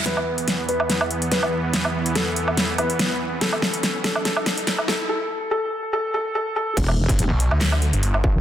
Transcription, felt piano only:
X:1
M:4/4
L:1/8
Q:"Swing 16ths" 1/4=143
K:Em
V:1 name="Felt piano"
B3 B3 B2- | B2 A3 B3 | A3 A A3 A | A2 A2 A A A A |
z8 |]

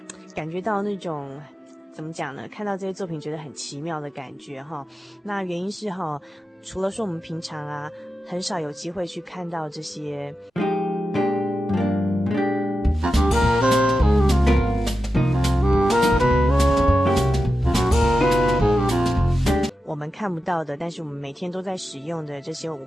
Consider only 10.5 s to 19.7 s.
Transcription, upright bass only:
X:1
M:4/4
L:1/8
Q:"Swing" 1/4=209
K:Eb
V:1 name="Upright bass" clef=bass
z8 | z8 | E,,2 D,,2 B,,,4 | _D,,4 A,,,4 |
C,,4 G,,,2- (3G,,, B,,, C,, | _D,,2- (3D,, E,, _F,, _G,,2 C,,2 | =B,,,2 ^A,,,2 ^F,,,4 | B,,,4 F,,,2 D,,2 |]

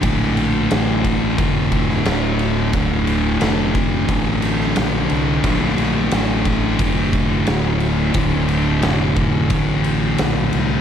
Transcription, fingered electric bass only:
X:1
M:4/4
L:1/8
Q:1/4=89
K:Dm
V:1 name="Fingered electric bass" clef=bass
B,,,2 A,,,2 F,,,2 D,,,2 | D,,,2 F,,,2 A,,,2 B,,, C,, | B,,,2 A,,,2 F,,,2 D,,,2 | D,,,2 F,,,2 A,,,2 B,,, C,, |]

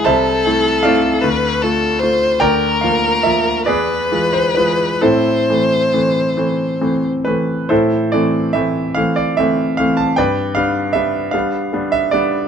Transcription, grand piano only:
X:1
M:6/8
L:1/16
Q:3/8=48
K:Am
V:1 name="Grand piano"
[cea]4 [Adf]8 | [_Bdg]2 f2 e2 [^G=Bd]3 c B2 | [CEA]8- [CEA]2 B2 | [EAc]2 d2 e2 f d e2 f a |
[Bdg]2 f2 e2 f3 e d2 |]
V:2 name="Grand piano"
C,,2 [A,CE]2 [A,CE]2 D,,2 [A,F]2 [A,F]2 | D,,2 [F,_B,F]2 [F,B,F]2 E,,2 [E,^G,F]2 [E,G,F]2 | A,,2 [E,A,C]2 [E,A,C]2 [E,A,C]2 [E,A,C]2 [E,A,C]2 | A,,2 [E,A,C]2 [E,A,C]2 [E,A,C]2 [E,A,C]2 [E,A,C]2 |
G,,2 [G,B,D]2 [G,B,D]2 [G,B,D]2 [G,B,D]2 [G,B,D]2 |]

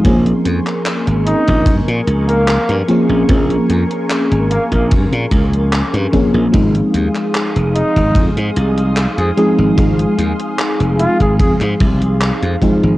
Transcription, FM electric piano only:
X:1
M:4/4
L:1/8
Q:1/4=74
K:Bbm
V:1 name="FM electric piano"
[F,B,CDA]6- [F,B,CDA] [F,B,CDA] | [F,B,CDA]6- [F,B,CDA] [F,B,CDA] | [F,A,CEA]6- [F,A,CEA] [F,A,CEA] | [F,A,CEA]6- [F,A,CEA] [F,A,CEA] |]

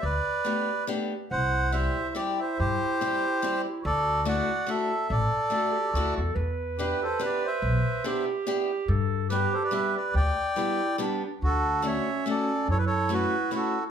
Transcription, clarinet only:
X:1
M:3/4
L:1/8
Q:"Swing" 1/4=143
K:G
V:1 name="Clarinet"
z6 | E6- | E6 | F6- |
F z A G F A | B6- | B2 G4 | A2 G4- |
G z E2 D D | [K:D] D2 C4 | E6 |]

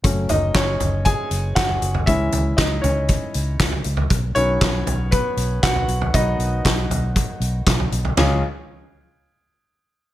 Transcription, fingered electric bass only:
X:1
M:4/4
L:1/16
Q:1/4=118
K:C#m
V:1 name="Fingered electric bass" clef=bass
F,,,2 F,,,2 F,,,2 F,,,3 z F,,,2 F,,,2 F,,,2 | C,,2 C,,2 C,,2 C,,3 z C,,2 C,,2 C,,2 | B,,,2 B,,,2 B,,,2 B,,,3 z B,,,2 B,,,2 B,,,2 | B,,,2 B,,,2 B,,,2 B,,,3 z B,,,2 B,,,2 B,,,2 |
C,,2 z12 z2 |]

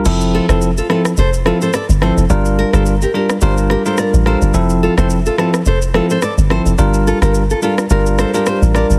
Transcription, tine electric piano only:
X:1
M:4/4
L:1/16
Q:"Swing 16ths" 1/4=107
K:F
V:1 name="Tine electric piano"
[F,CEA]3 [F,CEA] z2 [F,CEA]2 z2 [F,CEA]2 z2 [F,CEA]2 | [G,DFB]3 [G,DFB] z2 [G,DFB]2 [G,DFB]3 [G,DFB]3 [G,DFB]2 | [F,CEA]3 [F,CEA] z2 [F,CEA]2 z2 [F,CEA]2 z2 [F,CEA]2 | [G,DFB]3 [G,DFB] z2 [G,DFB]2 [G,DFB]3 [G,DFB]3 [G,DFB]2 |]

